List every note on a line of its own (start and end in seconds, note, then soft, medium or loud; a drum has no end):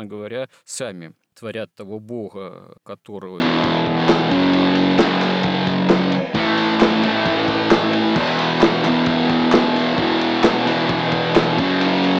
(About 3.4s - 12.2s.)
3.41 4.32 B2 medium
3.41 4.31 E3 medium
3.41 ride medium
3.46 4.30 E2 medium
3.64 kick loud
3.64 ride loud
3.86 kick medium
3.86 ride medium
4.08 snare loud
4.08 clap loud
4.08 ride loud
4.30 4.97 F#2 medium
4.30 4.99 C#3 loud
4.30 kick loud
4.30 ride medium
4.34 5.00 F#3 loud
4.53 ride loud
4.75 ride medium
4.98 6.11 F#2 medium
4.98 6.12 C#3 medium
4.98 snare loud
4.98 clap loud
4.98 ride loud
5.02 6.13 F#3 medium
5.21 clap medium
5.21 ride medium
5.43 kick loud
5.43 ride loud
5.67 kick medium
5.67 ride medium
5.88 snare loud
5.88 clap loud
5.88 ride loud
6.12 ride medium
6.34 7.01 A2 medium
6.34 7.06 E3 medium
6.34 kick loud
6.34 ride loud
6.39 7.02 A3 medium
6.58 ride medium
6.80 snare loud
6.80 clap loud
6.80 ride loud
7.03 8.19 E3 medium
7.03 8.15 A3 loud
7.03 ride medium
7.08 8.17 A2 medium
7.26 kick loud
7.26 ride loud
7.48 kick medium
7.48 ride medium
7.70 snare loud
7.70 clap loud
7.70 ride loud
7.93 ride medium
8.15 8.89 E2 medium
8.15 8.84 B2 medium
8.15 kick loud
8.15 crash loud
8.19 8.84 E3 loud
8.39 ride medium
8.61 snare loud
8.61 clap loud
8.61 ride loud
8.84 9.98 B2 medium
8.84 9.97 E3 medium
8.84 clap medium
8.84 ride medium
8.89 9.96 E2 medium
9.06 kick loud
9.06 ride loud
9.29 kick medium
9.29 ride medium
9.52 snare loud
9.52 clap loud
9.52 ride loud
9.76 ride medium
9.97 10.65 E2 medium
9.97 10.66 B2 loud
9.97 kick loud
9.97 ride loud
10.02 10.65 E3 loud
10.21 ride medium
10.43 snare loud
10.43 clap loud
10.43 ride loud
10.66 11.58 E2 medium
10.66 11.57 B2 medium
10.66 11.57 E3 medium
10.66 ride medium
10.89 kick loud
10.89 ride loud
11.12 kick medium
11.12 ride medium
11.35 snare loud
11.35 clap loud
11.35 ride loud
11.58 12.19 F#2 medium
11.58 12.19 C#3 loud
11.58 kick loud
11.58 ride medium
11.62 12.19 F#3 loud
11.81 ride loud
12.04 ride medium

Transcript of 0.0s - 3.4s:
говоря, сами творят того бога, которого